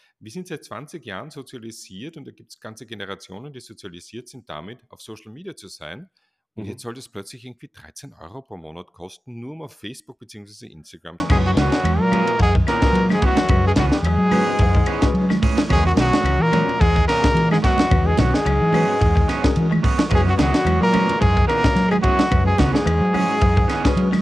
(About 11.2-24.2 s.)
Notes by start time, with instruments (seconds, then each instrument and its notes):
11.30 fingered electric bass F#2, trombone section G#2, clean electric guitar C#3 E3 B3 C#4 G#4, tenor saxophone G#3, reed electric piano G#3 C#4 F#4 B4, trumpet G#4, kick, crash, low conga, claves
11.46 trombone section F#2, tenor saxophone F#3, trumpet F#4
11.56 fingered electric bass C#2, trombone section F#2, clean electric guitar D#3 E3 B3 C#4 G#4, tenor saxophone F#3, trumpet F#4, snare, ride bell, high conga
11.72 snare, ride bell
11.84 fingered electric bass E2, muted clean electric guitar stroke, ride bell, high conga, claves
11.99 trombone section A#2, fingered electric bass F#3, tenor saxophone A#3, trumpet A#4
12.11 clean electric guitar E3 B3 C#4 G#4, reed electric piano G#3 C#4 F#4 B4, ride bell, high conga, low conga, claves
12.27 ride bell
12.38 fingered electric bass F#2, trombone section G#2, clean electric guitar E3, tenor saxophone G#3, trumpet G#4, kick, ride bell
12.55 clean electric guitar D#3, kick
12.66 trombone section A#2, clean electric guitar E3 B3 C#4 G#4, tenor saxophone A#3, trumpet A#4, snare, ride bell, claves
12.82 clean electric guitar E3 B3 C#4 G#4, reed electric piano G#3 C#4 F#4 B4, kick, snare, ride bell
12.93 fingered electric bass F#3, ride bell
13.09 trombone section G#2, clean electric guitar D#3, tenor saxophone G#3, trumpet G#4, snare, high conga, claves
13.21 trombone section F#2, clean electric guitar E3 B3 C#4, kick, ride bell
13.26 tenor saxophone F#3, trumpet F#4
13.37 clean electric guitar E3, snare, ride bell, high conga
13.48 fingered electric bass F#2, clean electric guitar C#3, reed electric piano G#3 C#4 F#4 B4, kick, ride bell, low conga, claves
13.64 trombone section G#2, trumpet G#4
13.68 tenor saxophone G#3
13.76 fingered electric bass C#2, trombone section F#2, clean electric guitar D#3 E3 B3 C#4 G#4, trumpet F#4, kick, snare, ride bell, high conga
13.80 tenor saxophone F#3
13.92 trombone section G#2, trumpet G#4, snare
13.96 tenor saxophone G#3
14.03 fingered electric bass E2, clean electric guitar F#3, ride bell, claves
14.18 fingered electric bass F#3
14.31 clean electric guitar E3 B3 C#4 G#4, reed electric piano G#3 C#4 F#4 B4, muted clean electric guitar stroke, open hi-hat, high conga, low conga, claves
14.59 fingered electric bass F#2, clean electric guitar E3, kick, ride bell
14.75 clean electric guitar D#3, kick
14.86 clean electric guitar E3 B3 C#4 G#4, ride bell, claves
15.02 clean electric guitar C#3, reed electric piano G#3 C#4 F#4 B4, kick, snare, ride bell
15.14 fingered electric bass F#3, ride bell
15.30 clean electric guitar D#3, snare, high conga, claves
15.42 clean electric guitar E3 C#4 G#4, kick, open hi-hat, high conga
15.58 clean electric guitar E3, snare, ride bell, high conga
15.69 fingered electric bass E2, trombone section G#2, clean electric guitar C#3 F#3 B3 C#4 G#4, reed electric piano G#3 C#4 F#4 A#4, tenor saxophone G#3, trumpet G#4, kick, ride bell, low conga, claves
15.86 trombone section F#2, tenor saxophone F#3, trumpet F#4
15.96 fingered electric bass B1, trombone section F#2, clean electric guitar D#3 F#3 B3 C#4 G#4, tenor saxophone F#3, trumpet F#4, snare, ride bell, high conga
16.13 snare, ride bell, high conga
16.23 fingered electric bass C#2, clean electric guitar E3, ride bell, claves
16.38 trombone section A#2, fingered electric bass E3, tenor saxophone A#3, trumpet A#4
16.52 clean electric guitar F#3 B3 C#4 G#4, reed electric piano G#3 C#4 F#4 A#4, ride bell, high conga, low conga, claves
16.68 ride bell, low conga
16.78 fingered electric bass E2, trombone section G#2, clean electric guitar E3, tenor saxophone G#3, trumpet G#4, kick, ride bell
16.96 clean electric guitar D#3, kick
17.05 trombone section A#2, clean electric guitar F#3 B3, tenor saxophone A#3, trumpet A#4, ride bell, claves
17.09 clean electric guitar C#4 G#4, snare
17.22 clean electric guitar C#3, reed electric piano G#3 C#4 F#4 G#4, kick, snare, ride bell
17.35 fingered electric bass E3, ride bell
17.51 trombone section G#2, clean electric guitar D#3, tenor saxophone G#3, trumpet G#4, snare, high conga, claves
17.62 trombone section F#2, clean electric guitar F#3 B3, tenor saxophone F#3, trumpet F#4, muted clean electric guitar stroke, kick, snare, ride bell
17.78 clean electric guitar E3, snare, ride bell, high conga
17.90 fingered electric bass E2, clean electric guitar C#3, reed electric piano G#3 C#4 F#4 B4, kick, ride bell, low conga, claves
18.05 trombone section G#2, tenor saxophone G#3, trumpet G#4
18.17 fingered electric bass B1, trombone section F#2, clean electric guitar D#3 B3 C#4, tenor saxophone F#3, trumpet F#4, kick, snare, ride bell, high conga
18.32 trombone section G#2, tenor saxophone G#3, trumpet G#4, snare
18.46 fingered electric bass C#2, clean electric guitar F#3, ride bell, claves
18.61 fingered electric bass E3
18.73 clean electric guitar F#3 B3 C#4 G#4, reed electric piano G#3 C#4 F#4 B4, open hi-hat, high conga, low conga, claves
19.01 fingered electric bass E2, clean electric guitar E3, kick, ride bell
19.16 clean electric guitar D#3, kick
19.28 clean electric guitar F#3 B3 C#4 G#4, snare, ride bell, claves
19.44 clean electric guitar C#3, reed electric piano G#3 C#4 F#4 A#4, kick, snare, ride bell
19.56 fingered electric bass E3, ride bell
19.71 clean electric guitar D#3, high conga, claves
19.83 clean electric guitar F#3 B3 C#4 G#4, kick, open hi-hat
19.99 clean electric guitar E3, snare, ride bell, high conga
20.10 fingered electric bass F#2, trombone section G#2, clean electric guitar C#3 E3 B3 C#4 G#4, reed electric piano G#3 C#4 F#4 B4, tenor saxophone G#3, kick, ride bell, low conga, claves
20.15 trumpet G#4
20.27 trombone section F#2, tenor saxophone F#3, trumpet F#4
20.38 fingered electric bass C#2, trombone section F#2, clean electric guitar D#3 E3 B3 G#4, tenor saxophone F#3, muted clean electric guitar stroke, snare, ride bell, high conga
20.42 trumpet F#4
20.54 snare, ride bell
20.65 fingered electric bass E2, clean electric guitar E3, ride bell, high conga, claves
20.79 trombone section A#2, fingered electric bass F#3, tenor saxophone A#3, trumpet A#4
20.92 clean electric guitar E3 B3 C#4 G#4, reed electric piano G#3 C#4 F#4 B4, ride bell, high conga, low conga, claves
21.09 ride bell, low conga
21.18 fingered electric bass F#2, trombone section G#2, clean electric guitar E3, tenor saxophone G#3, trumpet G#4, ride bell
21.22 kick
21.37 clean electric guitar D#3, kick
21.45 trombone section A#2, clean electric guitar E3 B3 C#4 G#4, tenor saxophone A#3, trumpet A#4
21.49 snare, ride bell, claves
21.64 clean electric guitar C#3, reed electric piano G#3 C#4 F#4 C#5, kick, snare, ride bell
21.76 fingered electric bass F#3, snare, ride bell
21.88 trombone section G#2, clean electric guitar D#3, tenor saxophone G#3, trumpet G#4, claves
21.92 high conga
22.02 trombone section F#2, clean electric guitar E3 B3 C#4 G#4, tenor saxophone F#3, trumpet F#4, kick, ride bell
22.19 clean electric guitar E3, snare, ride bell, high conga
22.31 fingered electric bass F#2, clean electric guitar C#3, reed electric piano G#3 C#4 F#4 B4, kick, ride bell, low conga, claves
22.43 trombone section G#2, tenor saxophone G#3, trumpet G#4
22.55 fingered electric bass C#2, trombone section F#2, clean electric guitar D#3 E3 B3 C#4, tenor saxophone F#3, high conga
22.59 trumpet F#4, clean electric guitar G#4, kick, snare, ride bell
22.71 trombone section G#2, tenor saxophone G#3, trumpet G#4, high conga
22.75 snare
22.86 fingered electric bass E2, clean electric guitar E3, ride bell, claves
23.01 fingered electric bass F#3
23.13 clean electric guitar E3 F#3 C#4 G#4, reed electric piano G#3 C#4 F#4 G#4, open hi-hat, high conga, low conga, claves
23.41 fingered electric bass F#2, clean electric guitar E3, kick, ride bell
23.57 clean electric guitar D#3, kick
23.68 clean electric guitar E3 B3 C#4 G#4, snare, ride bell, claves
23.84 clean electric guitar C#3 C#4 G#4, reed electric piano G#3 C#4 F#4 B4, muted clean electric guitar stroke, kick, snare, ride bell
23.97 fingered electric bass F#3, ride bell
24.12 clean electric guitar D#3, snare, high conga, claves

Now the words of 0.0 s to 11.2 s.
Wir sind seit 20 Jahren sozialisiert und da gibt es ganze Generationen, die sozialisiert sind, damit auf Social Media zu sein. Und mhm. jetzt soll das plötzlich irgendwie 13 Euro pro Monat kosten, nur um auf Facebook bzw. Instagram